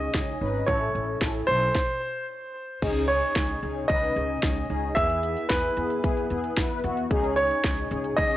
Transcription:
Already playing: analog polysynth C#4 D#4 G#4, grand piano D#5
0.14 upright bass C#2, analog polysynth C#4 D#4 G#4, kick, snare
0.41 upright bass G#1, analog polysynth C#4 D#4 B4
0.67 upright bass A1, analog polysynth C#4 E4 A4, grand piano C#5, kick
0.95 upright bass A1, analog polysynth C#4 E4 A4
1.21 upright bass A1, analog polysynth C#4 E4 A4, kick, snare
1.47 upright bass B1, analog polysynth C#4 E4 A4, grand piano C5
1.75 kick, snare
2.82 upright bass C#2, analog polysynth C#4 D#4 G#4, kick, crash
3.08 analog polysynth C#4 D#4 G#4, grand piano C#5
3.36 upright bass C#2, analog polysynth C#4 D#4 G#4, kick, snare
3.63 upright bass C#2, analog polysynth C#4 D#4 G#4
3.88 upright bass C#2, analog polysynth C#4 D#4 B4, grand piano D#5, kick
4.16 upright bass C#2, analog polysynth C#4 D#4 G#4
4.43 upright bass C#2, analog polysynth C#4 D#4 G#4, kick, snare
4.70 upright bass C#2, analog polysynth C#4 D#4 G#4
4.95 upright bass E2, analog polysynth B3 E4 G#4, grand piano E5, kick, closed hi-hat
5.10 closed hi-hat
5.23 analog polysynth B3 E4 G#4, closed hi-hat
5.37 closed hi-hat
5.49 upright bass E2, analog polysynth B3 E4 G#4, grand piano B4, kick, snare, closed hi-hat
5.63 closed hi-hat
5.77 upright bass E2, analog polysynth B3 E4 G#4, closed hi-hat
5.90 closed hi-hat
6.04 upright bass E2, analog polysynth B3 E4 G#4, kick, closed hi-hat
6.17 closed hi-hat
6.30 upright bass E2, analog polysynth B3 E4 G#4, closed hi-hat
6.44 closed hi-hat
6.57 upright bass E2, analog polysynth B3 E4 B4, kick, snare, closed hi-hat
6.71 closed hi-hat
6.84 upright bass E2, analog polysynth B3 E4 F#4, closed hi-hat
6.97 closed hi-hat
7.11 upright bass C#2, analog polysynth C#4 D#4 G#4, kick, closed hi-hat
7.24 closed hi-hat
7.36 analog polysynth C#4 D#4 G#4, grand piano C#5, closed hi-hat
7.51 closed hi-hat
7.64 upright bass C#2, analog polysynth C#4 D#4 G#4, kick, snare, closed hi-hat
7.78 closed hi-hat
7.91 upright bass C#2, analog polysynth C#4 D#4 G#4, closed hi-hat
8.04 closed hi-hat
8.17 upright bass C#2, analog polysynth C#4 D#4 G#4, grand piano D#5, kick, closed hi-hat
8.31 closed hi-hat

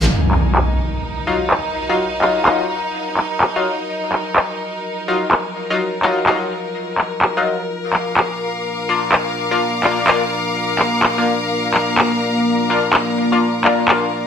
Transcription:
Already playing: string section G#5
0.08 string section D#4, analog synth pad F4 F#4 D#5, impact
0.27 string section A#4
0.31 clap
0.55 clap
1.27 synth stab F#3 D#4 F4
1.50 clap
1.89 synth stab F#3 D#4 F4
2.22 synth stab F#3 D#4 F4, clap
2.46 synth stab F#3 D#4 F4, clap
3.17 clap
3.41 clap
3.56 synth stab F#3 D#4 F4
4.12 clap
4.36 clap
5.08 synth stab F#3 D#4 F4
5.31 clap
5.70 synth stab F#3 D#4 F4
6.03 synth stab F#3 D#4 F4, clap
6.27 synth stab F#3 D#4 F4, clap
6.98 clap
7.22 clap
7.37 synth stab F#3 D#4 F4
7.70 analog synth pad A#3 D5
7.84 string section F5 D6
7.93 clap
8.17 string section A#5, clap
8.89 synth stab A#3 D4 F4
9.12 clap
9.51 synth stab A#3 D4 F4
9.84 synth stab A#3 D4 F4, clap
10.07 synth stab A#3 D4 F4, clap
10.79 clap
11.03 clap
11.18 synth stab A#3 D4 F4
11.74 clap
11.98 clap
12.70 synth stab A#3 D4 F4
12.93 clap
13.32 synth stab A#3 D4 F4
13.65 synth stab A#3 D4 F4, clap
13.88 synth stab A#3 D4 F4, clap

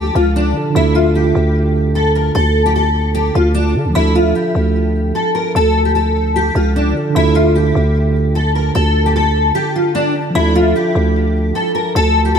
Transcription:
Already playing: 808-style bass D2, tine electric piano F3 D4 F4 A4, steel-string acoustic guitar G4
0.15 808-style bass C#2, steel-string acoustic guitar F4
0.36 steel-string acoustic guitar D4
0.53 tine electric piano D3 D4 F4
0.57 tine electric piano A4
0.70 tine electric piano D3 D4
0.75 808-style bass D2, steel-string acoustic guitar E4, tine electric piano F4 A4
0.95 steel-string acoustic guitar F4
1.15 steel-string acoustic guitar G4
1.35 808-style bass D2
1.95 steel-string acoustic guitar A4
2.15 steel-string acoustic guitar A#4
2.35 808-style bass D2, steel-string acoustic guitar A4
2.66 steel-string acoustic guitar G4
2.76 steel-string acoustic guitar A4
3.15 steel-string acoustic guitar G4
3.35 808-style bass D2, steel-string acoustic guitar F4
3.54 steel-string acoustic guitar D4
3.75 808-style bass D3
3.85 808-style bass D2
3.90 tine electric piano F3 D4
3.95 808-style bass D2, steel-string acoustic guitar E4, tine electric piano F4
3.99 tine electric piano A4
4.15 steel-string acoustic guitar F4
4.35 steel-string acoustic guitar G4
4.55 808-style bass D2
5.15 steel-string acoustic guitar A4
5.35 steel-string acoustic guitar A#4
5.55 808-style bass D2, steel-string acoustic guitar A4
5.85 steel-string acoustic guitar G4
5.95 steel-string acoustic guitar A4
6.36 steel-string acoustic guitar G4
6.55 808-style bass C#2, steel-string acoustic guitar F4
6.76 steel-string acoustic guitar D4
6.93 tine electric piano D3 D4 F4
6.97 tine electric piano A4
7.10 tine electric piano D3 D4
7.15 808-style bass D2, steel-string acoustic guitar E4, tine electric piano F4 A4
7.35 steel-string acoustic guitar F4
7.55 steel-string acoustic guitar G4
7.75 808-style bass D2
8.35 steel-string acoustic guitar A4
8.55 steel-string acoustic guitar A#4
8.75 808-style bass D2, steel-string acoustic guitar A4
9.06 steel-string acoustic guitar G4
9.16 steel-string acoustic guitar A4
9.55 steel-string acoustic guitar G4
9.76 steel-string acoustic guitar F4
9.95 steel-string acoustic guitar D4
10.30 tine electric piano F3 D4
10.35 808-style bass D2, steel-string acoustic guitar E4, tine electric piano F4
10.39 tine electric piano A4
10.55 steel-string acoustic guitar F4
10.76 steel-string acoustic guitar G4
10.95 808-style bass D2
11.55 steel-string acoustic guitar A4
11.75 steel-string acoustic guitar A#4
11.95 808-style bass D2, steel-string acoustic guitar A4
12.25 steel-string acoustic guitar G4
12.35 steel-string acoustic guitar A4

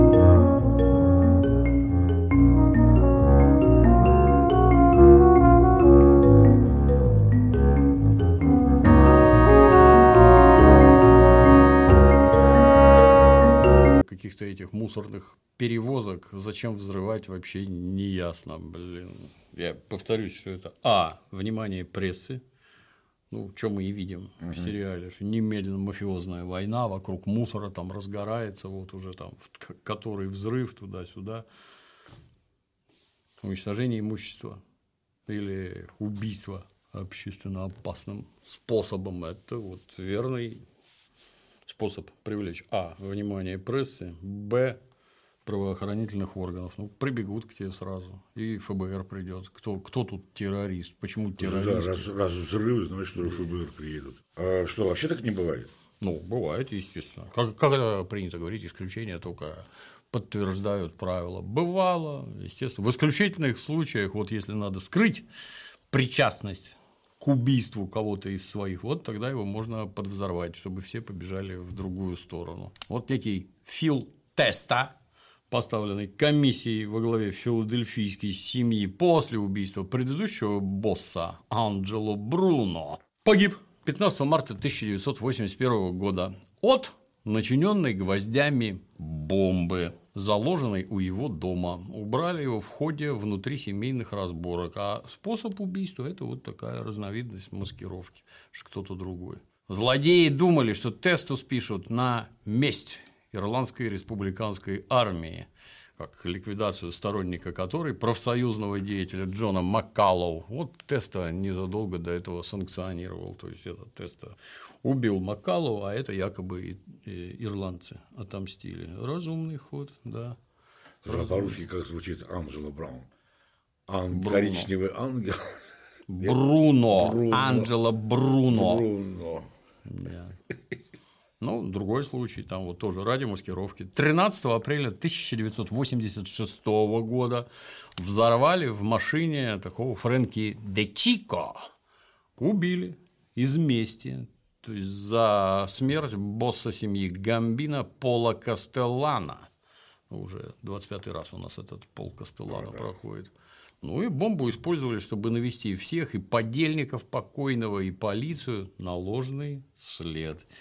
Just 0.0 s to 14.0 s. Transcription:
Already playing: marimba C#4, trombone D#4
0.13 double bass F2, marimba A#4
0.35 marimba A#3, trombone C#4
0.58 double bass A#1, trombone C#4
0.79 marimba A#4
1.01 double bass F2
1.22 marimba A#3
1.44 double bass A#1, marimba G#4
1.66 marimba C#4
1.88 double bass F2
2.09 marimba G#4
2.31 double bass A#1, marimba C#4
2.54 trombone D#4
2.74 double bass A#1, marimba A#3, trombone D#4
2.96 marimba F#4
3.01 trombone C#4
3.18 double bass C#2
3.40 marimba C#4
3.44 trombone D#4
3.62 double bass A#1, marimba F#4
3.84 marimba A#3, trombone F4
4.06 double bass C#2, marimba F#4
4.27 marimba C#4
4.50 double bass A#1, trombone F#4, marimba G#4
4.71 marimba C#4, trombone F4
4.93 double bass C#2, marimba F4, trombone F4
5.18 trombone F#4
5.36 double bass A#1, marimba C#4
5.40 trombone F4
5.61 trombone F#4
5.80 double bass C#2, trombone C#4, marimba F4
6.01 marimba C#4
6.23 double bass G#1, marimba B4
6.45 marimba B3
6.66 double bass C#2
6.89 marimba B4
7.10 double bass G#1
7.32 marimba B3
7.54 double bass C#2, marimba G#4
7.77 marimba C#4
7.97 double bass G#1
8.19 double bass F2, marimba G#4
8.41 double bass D#2, trombone B3, marimba C#4
8.63 double bass C#2
8.84 double bass C#2, french horn F#3, marimba A#3, trombone D#4, harmonium D#4 C#5 D#5, frame drum
9.06 marimba F#4
9.28 double bass A#1
9.47 marimba C#4, trombone G#4
9.70 double bass C#2, trombone F#4, marimba F#4, frame drum
9.93 marimba A#3
10.13 double bass A#1, trombone F4, marimba F#4
10.37 marimba C#4, frame drum
10.57 double bass C#2, trombone D#4, marimba G#4
10.80 marimba C#4, frame drum
11.00 double bass A#1, trombone C#4, marimba F#4
11.22 trombone C#4
11.45 double bass C#2, marimba C#4, frame drum
11.88 double bass C#2, french horn C#4, marimba F#4, harmonium A#4, frame drum
12.11 marimba C#4
12.32 double bass C#2, marimba A#4
12.55 marimba A#3
12.75 double bass C#2, frame drum
12.98 marimba A#4
13.19 double bass C#2
13.42 marimba A#3
13.62 double bass C#2, marimba F#4
13.85 marimba C#4, frame drum

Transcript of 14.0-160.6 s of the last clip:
каких-то этих мусорных перевозок зачем взрывать вообще не ясно, блин. Я повторюсь, что это А. Внимание прессы, ну, что мы и видим угу. в сериале, что немедленно мафиозная война вокруг мусора там разгорается, вот уже там который взрыв туда-сюда, уничтожение имущества или убийство общественно опасным способом. Это вот верный способ привлечь а. внимание прессы, б правоохранительных органов. Ну, прибегут к тебе сразу, и ФБР придет. Кто, кто тут террорист? Почему террорист? Да, раз, раз взрывы, значит, что ФБР приедут. А что, вообще так не бывает? Ну, бывает, естественно. Как, как это принято говорить, исключения только подтверждают правила. Бывало, естественно. В исключительных случаях, вот если надо скрыть причастность к убийству кого-то из своих, вот тогда его можно подвзорвать, чтобы все побежали в другую сторону. Вот некий Фил Теста, поставленной комиссией во главе филадельфийской семьи после убийства предыдущего босса Анджело Бруно, погиб 15 марта 1981 года от начиненной гвоздями бомбы, заложенной у его дома. Убрали его в ходе внутрисемейных разборок, а способ убийства– это вот такая разновидность маскировки, что кто-то другой. Злодеи думали, что тестус пишут на месть Ирландской республиканской армии, как ликвидацию сторонника которой, профсоюзного деятеля Джона Маккаллоу, вот Теста незадолго до этого санкционировал, то есть этот Теста убил Маккаллоу, а это якобы ирландцы отомстили. Разумный ход, да. А по-русски как звучит Анджела Браун? Ан... Коричневый ангел. Бруно. Бруно. Анджела Бруно. Бруно. Да. Ну, другой случай, там вот тоже ради маскировки. 13 апреля 1986 года взорвали в машине такого Фрэнки Де Чико. Убили из мести, то есть за смерть босса семьи Гамбина Пола Кастеллана. Уже 25 раз у нас этот Пол Кастеллана да, проходит. Ну и бомбу использовали, чтобы навести всех, и подельников покойного, и полицию на ложный след.